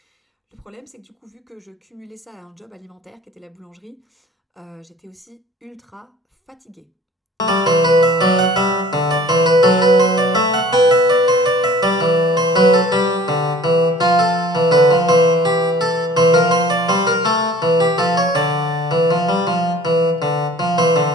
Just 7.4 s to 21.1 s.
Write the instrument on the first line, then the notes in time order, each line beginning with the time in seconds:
harpsichord
7.48 G3 D5
7.66 E3 C5
7.84 B4
8.03 E5
8.21 F#3 D5
8.39 F#5
8.56 G3 E5
8.93 D3
9.11 D5
9.29 E3 C5
9.46 B4
9.63 F#3 A4
9.82 B4
10.00 C5
10.18 D5
10.35 A3 E5
10.54 F#5
10.73 B3 G5
10.91 E5
11.10 D5
11.28 C5
11.46 D5
11.64 E5
11.83 G3 D5
12.00 E3
12.37 C5
12.56 F#3 B4
12.74 A4
12.92 G3 G4
13.28 D3
13.64 E3
14.00 F3 F4
14.19 A4
14.55 E3
14.71 D3 B4
14.91 F3
15.09 E3 C5
15.45 G4
15.81 A4
16.17 E3 C5
16.34 F3 A#4
16.51 C5
16.70 D5
16.89 G3 C5
17.07 A#4
17.25 A3 A4
17.62 E3
17.80 G4
17.98 F3 A4
18.17 C#5
18.35 D3 D5
18.91 E3
19.11 F3
19.29 G3
19.47 F3
19.85 E3
20.22 D3
20.59 F3
20.78 E3 C5
20.96 D3